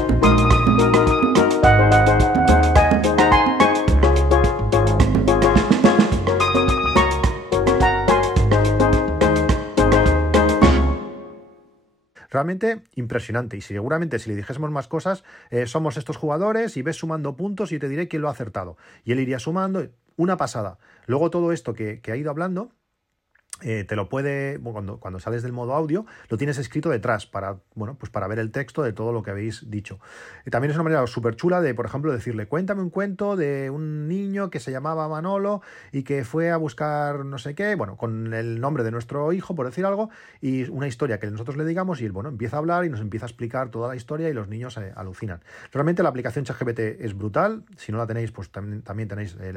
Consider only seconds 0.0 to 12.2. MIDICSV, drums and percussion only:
0, 0, Header, 1, 2, 480
1, 0, Start_track
1, 0, Key_signature, -5, "major"
1, 0, Tempo, 561798
1, 1397, Time_signature, 4, 2, 24, 8
1, 10382, End_track
2, 0, Start_track
2, 0, Title_t, "Drums"
2, 79, Note_on_c, 9, 63, 71
2, 164, Note_off_c, 9, 63, 0
2, 198, Note_on_c, 9, 42, 86
2, 202, Note_on_c, 9, 64, 75
2, 284, Note_off_c, 9, 42, 0
2, 288, Note_off_c, 9, 64, 0
2, 324, Note_on_c, 9, 42, 65
2, 410, Note_off_c, 9, 42, 0
2, 431, Note_on_c, 9, 37, 95
2, 431, Note_on_c, 9, 42, 64
2, 433, Note_on_c, 9, 36, 114
2, 517, Note_off_c, 9, 37, 0
2, 517, Note_off_c, 9, 42, 0
2, 519, Note_off_c, 9, 36, 0
2, 570, Note_on_c, 9, 63, 78
2, 570, Note_on_c, 9, 64, 72
2, 656, Note_off_c, 9, 63, 0
2, 656, Note_off_c, 9, 64, 0
2, 675, Note_on_c, 9, 42, 83
2, 761, Note_off_c, 9, 42, 0
2, 801, Note_on_c, 9, 37, 100
2, 801, Note_on_c, 9, 42, 68
2, 886, Note_off_c, 9, 37, 0
2, 886, Note_off_c, 9, 42, 0
2, 914, Note_on_c, 9, 36, 78
2, 915, Note_on_c, 9, 42, 60
2, 999, Note_off_c, 9, 36, 0
2, 1000, Note_off_c, 9, 42, 0
2, 1047, Note_on_c, 9, 63, 75
2, 1132, Note_off_c, 9, 63, 0
2, 1156, Note_on_c, 9, 37, 88
2, 1156, Note_on_c, 9, 42, 88
2, 1174, Note_on_c, 9, 64, 79
2, 1242, Note_off_c, 9, 37, 0
2, 1242, Note_off_c, 9, 42, 0
2, 1260, Note_off_c, 9, 64, 0
2, 1287, Note_on_c, 9, 42, 69
2, 1372, Note_off_c, 9, 42, 0
2, 1396, Note_on_c, 9, 36, 102
2, 1398, Note_on_c, 9, 42, 64
2, 1482, Note_off_c, 9, 36, 0
2, 1483, Note_off_c, 9, 42, 0
2, 1638, Note_on_c, 9, 42, 88
2, 1723, Note_off_c, 9, 42, 0
2, 1763, Note_on_c, 9, 42, 67
2, 1849, Note_off_c, 9, 42, 0
2, 1877, Note_on_c, 9, 36, 90
2, 1880, Note_on_c, 9, 42, 69
2, 1962, Note_off_c, 9, 36, 0
2, 1965, Note_off_c, 9, 42, 0
2, 2011, Note_on_c, 9, 63, 73
2, 2096, Note_off_c, 9, 63, 0
2, 2115, Note_on_c, 9, 42, 94
2, 2125, Note_on_c, 9, 64, 73
2, 2201, Note_off_c, 9, 42, 0
2, 2210, Note_off_c, 9, 64, 0
2, 2247, Note_on_c, 9, 42, 74
2, 2333, Note_off_c, 9, 42, 0
2, 2354, Note_on_c, 9, 37, 94
2, 2354, Note_on_c, 9, 42, 66
2, 2356, Note_on_c, 9, 36, 126
2, 2439, Note_off_c, 9, 37, 0
2, 2439, Note_off_c, 9, 42, 0
2, 2442, Note_off_c, 9, 36, 0
2, 2489, Note_on_c, 9, 63, 77
2, 2489, Note_on_c, 9, 64, 67
2, 2574, Note_off_c, 9, 63, 0
2, 2574, Note_off_c, 9, 64, 0
2, 2594, Note_on_c, 9, 42, 85
2, 2679, Note_off_c, 9, 42, 0
2, 2721, Note_on_c, 9, 37, 100
2, 2721, Note_on_c, 9, 42, 73
2, 2806, Note_off_c, 9, 37, 0
2, 2806, Note_off_c, 9, 42, 0
2, 2835, Note_on_c, 9, 36, 84
2, 2835, Note_on_c, 9, 42, 55
2, 2920, Note_off_c, 9, 36, 0
2, 2921, Note_off_c, 9, 42, 0
2, 2959, Note_on_c, 9, 63, 64
2, 3044, Note_off_c, 9, 63, 0
2, 3076, Note_on_c, 9, 37, 87
2, 3076, Note_on_c, 9, 42, 83
2, 3083, Note_on_c, 9, 64, 63
2, 3161, Note_off_c, 9, 37, 0
2, 3161, Note_off_c, 9, 42, 0
2, 3169, Note_off_c, 9, 64, 0
2, 3204, Note_on_c, 9, 42, 62
2, 3290, Note_off_c, 9, 42, 0
2, 3314, Note_on_c, 9, 36, 122
2, 3314, Note_on_c, 9, 42, 59
2, 3400, Note_off_c, 9, 36, 0
2, 3400, Note_off_c, 9, 42, 0
2, 3442, Note_on_c, 9, 37, 82
2, 3527, Note_off_c, 9, 37, 0
2, 3555, Note_on_c, 9, 42, 80
2, 3641, Note_off_c, 9, 42, 0
2, 3683, Note_on_c, 9, 42, 54
2, 3769, Note_off_c, 9, 42, 0
2, 3793, Note_on_c, 9, 36, 98
2, 3796, Note_on_c, 9, 42, 64
2, 3878, Note_off_c, 9, 36, 0
2, 3881, Note_off_c, 9, 42, 0
2, 4035, Note_on_c, 9, 42, 77
2, 4121, Note_off_c, 9, 42, 0
2, 4159, Note_on_c, 9, 42, 59
2, 4245, Note_off_c, 9, 42, 0
2, 4270, Note_on_c, 9, 36, 121
2, 4270, Note_on_c, 9, 63, 61
2, 4271, Note_on_c, 9, 37, 86
2, 4271, Note_on_c, 9, 42, 66
2, 4356, Note_off_c, 9, 36, 0
2, 4356, Note_off_c, 9, 63, 0
2, 4357, Note_off_c, 9, 37, 0
2, 4357, Note_off_c, 9, 42, 0
2, 4398, Note_on_c, 9, 63, 78
2, 4398, Note_on_c, 9, 64, 68
2, 4484, Note_off_c, 9, 63, 0
2, 4484, Note_off_c, 9, 64, 0
2, 4508, Note_on_c, 9, 42, 88
2, 4593, Note_off_c, 9, 42, 0
2, 4630, Note_on_c, 9, 37, 93
2, 4630, Note_on_c, 9, 42, 67
2, 4716, Note_off_c, 9, 37, 0
2, 4716, Note_off_c, 9, 42, 0
2, 4746, Note_on_c, 9, 36, 81
2, 4747, Note_on_c, 9, 38, 66
2, 4832, Note_off_c, 9, 36, 0
2, 4833, Note_off_c, 9, 38, 0
2, 4875, Note_on_c, 9, 38, 71
2, 4876, Note_on_c, 9, 63, 74
2, 4960, Note_off_c, 9, 38, 0
2, 4962, Note_off_c, 9, 63, 0
2, 4987, Note_on_c, 9, 64, 75
2, 4990, Note_on_c, 9, 38, 97
2, 5073, Note_off_c, 9, 64, 0
2, 5075, Note_off_c, 9, 38, 0
2, 5115, Note_on_c, 9, 38, 96
2, 5200, Note_off_c, 9, 38, 0
2, 5228, Note_on_c, 9, 36, 93
2, 5230, Note_on_c, 9, 42, 64
2, 5313, Note_off_c, 9, 36, 0
2, 5316, Note_off_c, 9, 42, 0
2, 5357, Note_on_c, 9, 37, 82
2, 5442, Note_off_c, 9, 37, 0
2, 5467, Note_on_c, 9, 42, 76
2, 5553, Note_off_c, 9, 42, 0
2, 5591, Note_on_c, 9, 63, 65
2, 5596, Note_on_c, 9, 42, 54
2, 5676, Note_off_c, 9, 63, 0
2, 5682, Note_off_c, 9, 42, 0
2, 5708, Note_on_c, 9, 36, 88
2, 5713, Note_on_c, 9, 42, 70
2, 5793, Note_off_c, 9, 36, 0
2, 5798, Note_off_c, 9, 42, 0
2, 5944, Note_on_c, 9, 64, 70
2, 5951, Note_on_c, 9, 37, 74
2, 5951, Note_on_c, 9, 42, 84
2, 6029, Note_off_c, 9, 64, 0
2, 6036, Note_off_c, 9, 37, 0
2, 6036, Note_off_c, 9, 42, 0
2, 6075, Note_on_c, 9, 42, 66
2, 6161, Note_off_c, 9, 42, 0
2, 6182, Note_on_c, 9, 37, 80
2, 6182, Note_on_c, 9, 42, 62
2, 6185, Note_on_c, 9, 36, 107
2, 6268, Note_off_c, 9, 37, 0
2, 6268, Note_off_c, 9, 42, 0
2, 6270, Note_off_c, 9, 36, 0
2, 6427, Note_on_c, 9, 42, 71
2, 6512, Note_off_c, 9, 42, 0
2, 6549, Note_on_c, 9, 63, 57
2, 6554, Note_on_c, 9, 37, 80
2, 6554, Note_on_c, 9, 42, 63
2, 6634, Note_off_c, 9, 63, 0
2, 6639, Note_off_c, 9, 37, 0
2, 6639, Note_off_c, 9, 42, 0
2, 6667, Note_on_c, 9, 36, 83
2, 6668, Note_on_c, 9, 42, 59
2, 6752, Note_off_c, 9, 36, 0
2, 6753, Note_off_c, 9, 42, 0
2, 6904, Note_on_c, 9, 37, 77
2, 6904, Note_on_c, 9, 42, 79
2, 6905, Note_on_c, 9, 64, 64
2, 6989, Note_off_c, 9, 37, 0
2, 6989, Note_off_c, 9, 42, 0
2, 6991, Note_off_c, 9, 64, 0
2, 7033, Note_on_c, 9, 42, 62
2, 7118, Note_off_c, 9, 42, 0
2, 7145, Note_on_c, 9, 42, 59
2, 7147, Note_on_c, 9, 36, 110
2, 7231, Note_off_c, 9, 42, 0
2, 7232, Note_off_c, 9, 36, 0
2, 7275, Note_on_c, 9, 37, 84
2, 7361, Note_off_c, 9, 37, 0
2, 7388, Note_on_c, 9, 42, 71
2, 7473, Note_off_c, 9, 42, 0
2, 7517, Note_on_c, 9, 63, 61
2, 7518, Note_on_c, 9, 42, 54
2, 7603, Note_off_c, 9, 42, 0
2, 7603, Note_off_c, 9, 63, 0
2, 7627, Note_on_c, 9, 42, 54
2, 7629, Note_on_c, 9, 36, 86
2, 7713, Note_off_c, 9, 42, 0
2, 7714, Note_off_c, 9, 36, 0
2, 7870, Note_on_c, 9, 37, 80
2, 7870, Note_on_c, 9, 42, 78
2, 7875, Note_on_c, 9, 64, 60
2, 7956, Note_off_c, 9, 37, 0
2, 7956, Note_off_c, 9, 42, 0
2, 7961, Note_off_c, 9, 64, 0
2, 7996, Note_on_c, 9, 42, 60
2, 8082, Note_off_c, 9, 42, 0
2, 8110, Note_on_c, 9, 36, 111
2, 8110, Note_on_c, 9, 37, 92
2, 8110, Note_on_c, 9, 42, 62
2, 8195, Note_off_c, 9, 37, 0
2, 8195, Note_off_c, 9, 42, 0
2, 8196, Note_off_c, 9, 36, 0
2, 8351, Note_on_c, 9, 42, 86
2, 8356, Note_on_c, 9, 63, 64
2, 8436, Note_off_c, 9, 42, 0
2, 8441, Note_off_c, 9, 63, 0
2, 8475, Note_on_c, 9, 37, 88
2, 8475, Note_on_c, 9, 42, 67
2, 8560, Note_off_c, 9, 37, 0
2, 8560, Note_off_c, 9, 42, 0
2, 8593, Note_on_c, 9, 36, 82
2, 8596, Note_on_c, 9, 42, 61
2, 8679, Note_off_c, 9, 36, 0
2, 8682, Note_off_c, 9, 42, 0
2, 8833, Note_on_c, 9, 64, 63
2, 8834, Note_on_c, 9, 37, 87
2, 8834, Note_on_c, 9, 42, 84
2, 8919, Note_off_c, 9, 64, 0
2, 8920, Note_off_c, 9, 37, 0
2, 8920, Note_off_c, 9, 42, 0
2, 8961, Note_on_c, 9, 42, 64
2, 9046, Note_off_c, 9, 42, 0
2, 9070, Note_on_c, 9, 63, 82
2, 9081, Note_on_c, 9, 38, 101
2, 9081, Note_on_c, 9, 43, 98
2, 9081, Note_on_c, 9, 49, 84
2, 9155, Note_off_c, 9, 63, 0
2, 9166, Note_off_c, 9, 38, 0
2, 9166, Note_off_c, 9, 43, 0
2, 9166, Note_off_c, 9, 49, 0
2, 10382, End_track
0, 0, End_of_file